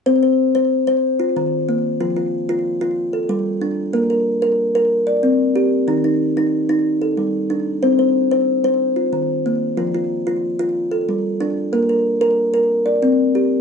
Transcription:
\new Staff \with { instrumentName = "Kalimba" } { \time 12/8 \key c \dorian \tempo 4. = 123 << { c''8 c''4. r4. f'4. r4 | f'8 f'4. r4. a'4. r4 | bes'8 bes'4. r4. d''4. r4 | ees'8 ees'4. r4. a'4. r4 |
c''8 c''4. r4. f'4. r4 | f'8 f'4. r4. a'4. r4 | bes'8 bes'4. r4. d''4. r4 | } \\ { c'4 r8 c''4 c''8 r4 ees4 bes4 | f4 r8 f'4 f'8 r4 g4 d'4 | bes4 r8 bes'4 bes'8 r4 c'4 g'4 | ees4 r8 ees'4 ees'8 r4 g4 d'4 |
c'4 r8 c''4 c''8 r4 ees4 bes4 | f4 r8 f'4 f'8 r4 g4 d'4 | bes4 r8 bes'4 bes'8 r4 c'4 g'4 | } >> }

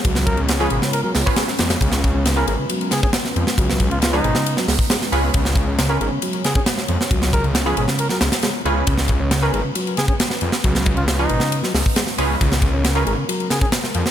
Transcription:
<<
  \new Staff \with { instrumentName = "Analog synth pad" } { \time 4/4 \key des \mixolydian \tempo 4 = 136 << { des''1 | ces''1~ | ces''1 | des''1~ |
des''1 | ces''1~ | ces''1 | bes'1 | } \\ { <aes ces' des' f'>1~ | <aes ces' des' f'>1~ | <aes ces' des' f'>1~ | <aes ces' des' f'>1~ |
<aes ces' des' f'>1~ | <aes ces' des' f'>1~ | <aes ces' des' f'>1~ | <aes ces' des' f'>1 | } >> }
  \new Staff \with { instrumentName = "Muted trumpet" } { \time 4/4 \key des \mixolydian r8 bes'16 r8 aes'16 aes'16 r16 bes'16 bes'16 r4. | r4 r16 bes'16 bes'16 r8. aes'16 aes'16 r4 | r8. f'16 f'16 ees'4 r4. r16 | r4 r16 bes'16 bes'16 r8. aes'16 aes'16 r4 |
r8 bes'16 r8 aes'16 aes'16 r16 bes'16 bes'16 r4. | r4 r16 bes'16 bes'16 r8. aes'16 aes'16 r4 | r8. f'16 f'16 ees'4 r4. r16 | r4 r16 bes'16 bes'16 r8. aes'16 aes'16 r4 | }
  \new Staff \with { instrumentName = "Synth stab" } { \time 4/4 \key des \mixolydian r4 r16 <des' f' aes' ces''>8 r4 <des' f' aes' ces''>16 r4 | r4 r16 <des' f' aes' ces''>16 r2 r8 | r4 r16 <des' f' aes' ces''>8 r4. r16 <des' f' aes' ces''>8 | r4 r16 <des' f' aes' ces''>16 r2 r8 |
r4 r16 <des' f' aes' ces''>8 r4. r16 <des' f' aes' ces''>8 | r4 r16 <des' f' aes' ces''>16 r2 r8 | r4 r16 <des' f' aes' ces''>8 r4. r16 <des' f' aes' ces''>8 | r4 r16 <des' f' aes' ces''>16 r2 r8 | }
  \new Staff \with { instrumentName = "Tonewheel organ" } { \clef bass \time 4/4 \key des \mixolydian ges8. des16 r16 f16 ces16 des8 ges16 aes16 r16 aes16 r8. | des16 r8 des'16 des8 aes16 des16 ges8 des16 des'16 r4 | ges8. des16 r16 f16 ces16 des8 ges16 aes16 r16 aes16 r8. | des16 r8 des'16 des8 aes16 des16 ges8 des16 des'16 r4 |
ges8. des16 r16 f16 ces16 des8 ges16 aes16 r16 aes16 r8. | des16 r8 des'16 des8 aes16 des16 ges8 des16 des'16 r4 | ges8. des16 r16 f16 ces16 des8 ges16 aes16 r16 aes16 r8. | des16 r8 des'16 des8 aes16 des16 ges8 des16 des'16 r4 | }
  \new Staff \with { instrumentName = "Detuned saw bass" } { \clef bass \time 4/4 \key des \mixolydian des,4. aes,,8 r8 des,8 r8 f,8 | des,4. aes,,8 r4. f,8 | des,4. aes,,8 r8 des,8 r8 des,8 | des,4. aes,,8 r4. f,8 |
des,4. aes,,8 r8 des,8 r8 des,8 | des,4. aes,,8 r4. f,8 | des,4. aes,,8 r8 des,8 r8 des,8 | des,4. aes,,8 r4. f,8 | }
  \new DrumStaff \with { instrumentName = "Drums" } \drummode { \time 4/4 <bd cymr>16 sn16 <bd cymr>16 cymr16 <cymr sn>8 cymr16 sn16 cymr8 <hho sn>16 bd16 <cymr sn>16 sn16 <cymr sn>16 <cymr sn>16 | <bd cymr>16 sn16 <bd cymr>8 <cymr sn>8 cymr8 cymr16 cymr16 <cymr sn>16 bd16 <cymr sn>16 sn16 cymr16 sn16 | <bd cymr>16 sn16 <bd cymr>16 cymr16 <cymr sn>8 cymr16 sn16 cymr16 sn16 <hho sn>16 bd16 <cymr sn>16 sn16 cymr8 | <bd cymr>16 sn16 <bd cymr>8 <cymr sn>8 cymr8 cymr16 cymr16 <cymr sn>16 bd16 <cymr sn>16 sn16 cymr16 sn16 |
<bd cymr>16 sn16 <bd cymr>16 cymr16 <cymr sn>8 cymr16 sn16 cymr16 sn16 <cymr sn>16 <cymr sn>16 <cymr sn>8 cymr8 | <bd cymr>16 sn16 <bd cymr>8 <cymr sn>8 cymr8 cymr16 cymr16 <cymr sn>16 bd16 <cymr sn>16 sn16 cymr16 sn16 | <bd cymr>16 sn16 <bd cymr>16 cymr16 <cymr sn>8 cymr16 sn16 cymr16 sn16 <hho sn>16 bd16 <cymr sn>16 sn16 cymr8 | <bd cymr>16 sn16 <bd cymr>8 <cymr sn>8 cymr8 cymr16 cymr16 <cymr sn>16 bd16 <cymr sn>16 sn16 cymr16 sn16 | }
>>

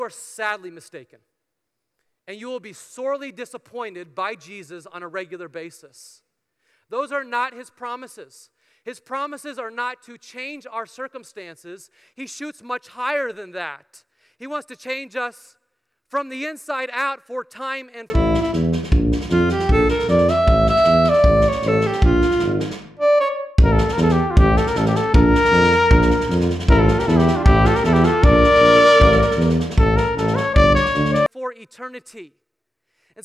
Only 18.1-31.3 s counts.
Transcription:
<<
  \new Staff \with { instrumentName = "Trumpet" } { \time 2/4 \tempo 4 = 155 r2 | r2 | r2 | r2 |
r2 | r2 | r2 | bes'16 a'8 bes'16 a'16 g'8 f'16 |
g'8 a'16 bes'16 a'16 g'16 a'8 | bes'2~ | bes'4. r8 | bes'16 a'8 bes'16 a'16 g'8 f'16 |
g'8 a'16 bes'16 a'16 g'16 a'8 | d''2~ | d''4. r8 | a'8 bes'8 a'8 cis''8 |
d''8 cis''4 d''8 | }
  \new Staff \with { instrumentName = "Alto saxophone" } { \time 2/4 e'8. e'8 r8. | r4 f'8 g'8 | a'8 bes'8 d''8 e''8~ | e''8 e''4 d''8~ |
d''8 cis''8 a'8 g'8 | f'4. r8 | r8 d''8 cis''8 r8 | r2 |
r2 | r2 | r2 | e'16 f'8 g'16 e'16 e'8 d'16 |
e'8 f'16 g'16 e'16 e'16 f'8 | bes'2~ | bes'4. r8 | r2 |
r2 | }
  \new Staff \with { instrumentName = "Tuba" } { \clef bass \time 2/4 a,,4 e,4 | bes,,4 f,4 | bes,,4 f,4 | a,,4 e,4 |
a,,4 a,,4 | bes,,4 gis,,4 | r2 | a,,4 e,4 |
a,,4 a,,4 | bes,,4 f,4 | bes,,4 f,4 | a,,4 e,4 |
a,,4 e,4 | bes,,4 bes,,4 | a,,4 e,4 | a,,4 a,,4 |
g,,4 d,4 | }
  \new DrumStaff \with { instrumentName = "Drums" } \drummode { \time 2/4 bd8 sn16 sn16 sn8 sn16 sn16 | bd8 sn16 sn16 sn8 sn16 sn16 | bd8 sn16 sn16 sn16 sn16 sn8 | bd8 sn16 sn16 sn8 sn16 sn16 |
bd8 sn16 sn16 sn8 sn16 sn16 | bd8 sn16 sn16 sn8 sn16 sn16 | r4 r4 | bd8 sn16 sn16 sn16 sn8. |
bd8 sn16 sn16 sn16 sn16 sn8 | bd8 sn16 sn16 sn16 sn16 sn8 | bd16 sn16 sn16 sn16 sn16 sn16 sn16 sn16 | bd8 sn16 sn16 sn16 sn16 sn8 |
bd8 sn16 sn16 sn16 sn16 sn8 | bd8 sn16 sn16 sn16 sn16 sn8 | bd16 sn16 sn16 sn16 sn16 sn16 sn16 sn16 | bd8 sn8 sn16 sn16 sn8 |
bd8 sn16 sn16 sn16 sn16 sn8 | }
>>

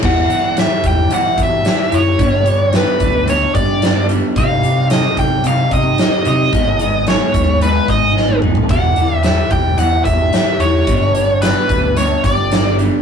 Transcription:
<<
  \new Staff \with { instrumentName = "Lead electric guitar" } { \time 4/4 \key g \lydian \tempo 4 = 111 fis''4 e''8 g''8 fis''8 e''4 cis''8~ | cis''4 b'4 cis''8 d''4 r8 | f''4 ees''8 g''8 f''8 ees''4 ees''8~ | ees''4 cis''4 b'8 dis''4 r8 |
fis''4 e''8 g''8 fis''8 e''4 cis''8~ | cis''4 b'4 cis''8 d''4 r8 | }
  \new Staff \with { instrumentName = "Clean electric guitar" } { \time 4/4 \key g \lydian <e, b, e g e' g'>8 <e g e' g'>8 <e g e' g'>4 <e, b, e g e' g'>8 <e g e' g'>8 <e g e' g'>8 <e g e' g'>8 | <g, d g b d' g'>8 <g b d' g'>8 <g b d' g'>4 <g, d g b d' g'>8 <g b d' g'>8 <g b d' g'>8 <g b d' g'>8 | <c g c' ees' g'>8 <c' ees' g'>8 <g c' ees' g'>4 <c g c' ees' g'>8 <c' ees' g'>8 <g c' ees' g'>8 <c' ees' g'>8 | <gis, dis gis b dis' gis'>8 <gis b dis' gis'>8 <gis b dis' gis'>4 <gis, dis gis b dis' gis'>8 <gis b dis' gis'>8 <gis b dis' gis'>8 <gis b dis' gis'>8 |
<e, b, e g e' g'>8 <e g e' g'>8 <e g e' g'>4 <e, b, e g e' g'>8 <e g e' g'>8 <e g e' g'>8 <e g e' g'>8 | <g, d g b d' g'>8 <g b d' g'>8 <g b d' g'>4 <g, d g b d' g'>8 <g b d' g'>8 <g b d' g'>8 <g b d' g'>8 | }
  \new Staff \with { instrumentName = "Picked electric bass" } { \clef bass \time 4/4 \key g \lydian e,8 e4 e,8 e8 e8 r8 fis,8 | g,4. d,4 g,4. | c,8 c4 c,8 c8 c8 r8 c8 | gis,,4. dis,4 gis,,4. |
e,,8 e,4 e,,8 e,8 e,8 r8 e,8 | g,,4. d,4 g,,4. | }
  \new DrumStaff \with { instrumentName = "Drums" } \drummode { \time 4/4 <cymc bd>8 hh8 <hh sn>8 <hh bd>8 hh8 <hh bd>8 <hh sn>8 hh8 | <hh bd>8 hh8 <hh sn>8 <hh bd>8 hh8 <hh bd>8 <hh sn>8 hh8 | <hh bd>8 hh8 <hh sn>8 <hh bd>8 hh8 <hh bd>8 <hh sn>8 hh8 | <hh bd>8 hh8 <hh sn>8 <hh bd>8 hh8 <hh bd>8 sn16 tommh16 toml16 tomfh16 |
<hh bd>8 hh8 <hh sn>8 <hh bd>8 hh8 <hh bd>8 <hh sn>8 hh8 | <hh bd>8 hh8 <hh sn>8 <hh bd>8 hh8 <hh bd>8 <hh sn>8 hh8 | }
>>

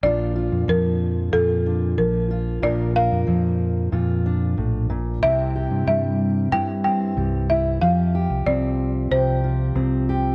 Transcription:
<<
  \new Staff \with { instrumentName = "Marimba" } { \time 4/4 \key bes \major \tempo 4 = 93 d''4 bes'4 a'4 bes'4 | d''8 f''4 r2 r8 | e''4 e''4 g''8 g''4 e''8 | f''4 d''4 c''4. r8 | }
  \new Staff \with { instrumentName = "Steel-string acoustic guitar" } { \time 4/4 \key bes \major << { <d' f'>8 f'4. f'8 d'4 f'8 | <d' f' bes'>8 bes'4. f'8 d'4. | <c' e' g'>8 g'4. e'8 c'4 e'8 | <f' g'>8 g'4. g'8 f'4 g'8 | } \\ { bes,4 f4 bes,4 f4 | bes,4 f4 bes,4 a,8 bes,8 | c4 g4 g,4 g4 | f4 c'4 c4 c'4 | } >> }
  \new Staff \with { instrumentName = "Fingered electric bass" } { \clef bass \time 4/4 \key bes \major bes,,8. f,16 f,4 f,4 bes,,4 | bes,,8. f,16 f,4 f,4 bes,,4 | c,8. g,16 g,4 g,4 c,4 | f,8. c,16 c,4 c,4 c,4 | }
>>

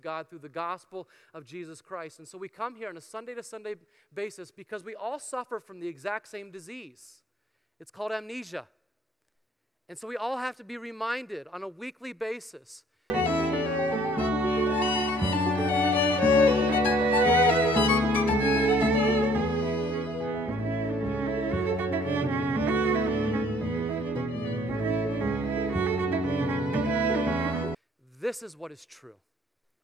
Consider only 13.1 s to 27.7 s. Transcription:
<<
  \new Staff \with { instrumentName = "Violin" } { \time 2/4 \key d \major \tempo 4 = 115 fis''16 e''8 d''16 cis''8 a'8 | e''8 d''8 a''16 b''8 cis'''16 | b''16 a''8 g''16 fis''8 d''8 | \key a \major cis''8 b'8 fis''16 gis''8 a''16 |
fis''8 e''8 b''16 cis'''8 d'''16 | a''16 gis''8 fis''16 e''16 d''8 cis''16 | b'4. r8 | cis''2~ |
cis''2 | b'2~ | b'4 b'16 d''8 cis''16 | cis''4 b'4 |
a'4 a'4 | b'4 e''4 | }
  \new Staff \with { instrumentName = "Viola" } { \time 2/4 \key d \major fis'16 e'8 d'16 cis'8 a8 | fis'4 fis'4 | d'4 d'4 | \key a \major fis'2 |
gis'4 gis'4 | a'2 | gis'4. r8 | a'2~ |
a'2 | a'2 | gis'4. r8 | a'4 gis'4 |
fis'4 b'4~ | b'2 | }
  \new Staff \with { instrumentName = "Grand piano" } { \time 2/4 \key d \major e,16 cis'16 g'16 a'16 cis''16 g''16 a''16 g''16 | d,16 d'16 fis'16 a'16 d''16 fis''16 a''16 fis''16 | fis,16 d'16 fis'16 a'16 d''16 fis''16 a''16 fis''16 | \key a \major d,16 d'16 fis'16 d'16 d''16 fis''16 d''16 fis''16 |
e,16 b16 e'16 gis'16 d,16 b16 e'16 gis'16 | cis,16 cis'16 e'16 a'16 d,16 b16 fis'16 a'16 | e,16 b16 e'16 gis'16 b'16 e''16 gis''16 e''16 | \tuplet 3/2 { a,,8 cis'8 <e' a'>8 cis,8 cis'8 <e' a'>8 } |
\tuplet 3/2 { fis,8 fis'8 cis'8 cis8 b,8 cis8 } | \tuplet 3/2 { d,8 fis'8 b8 a,8 gis,8 a,8 } | \tuplet 3/2 { e,8 e'8 b8 b,8 a,8 b,8 } | \tuplet 3/2 { a,,8 cis'8 <e' a'>8 cis,8 cis'8 <e' a'>8 } |
\tuplet 3/2 { fis,8 fis'8 cis'8 cis8 b,8 cis8 } | \tuplet 3/2 { d,8 b8 <fis' a'>8 e,8 d'8 <fis' gis'>8 } | }
  \new Staff \with { instrumentName = "Cello" } { \time 2/4 \key d \major a'4 g'4 | fis'2 | d'2~ | \key a \major d'4 b'4~ |
b'4 gis'4 | a'2 | gis'8 e'16 d'16 cis'8 b8 | cis'16 e'8 d'16 cis'8 e'8 |
fis'16 a'16 fis'16 e'16 d'8 cis'8 | d'16 fis'8 e'16 d'8 cis'8 | b8 e'16 d'16 cis'8 b8 | cis'16 e'8 d'16 cis'8 e'8 |
fis'16 a'16 fis'16 e'16 d'8 cis'8 | d'16 e'8 d'16 cis'8 b8 | }
>>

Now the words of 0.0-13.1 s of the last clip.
God through the gospel of Jesus Christ. And so we come here on a Sunday to Sunday basis because we all suffer from the exact same disease. It's called amnesia. And so we all have to be reminded on a weekly basis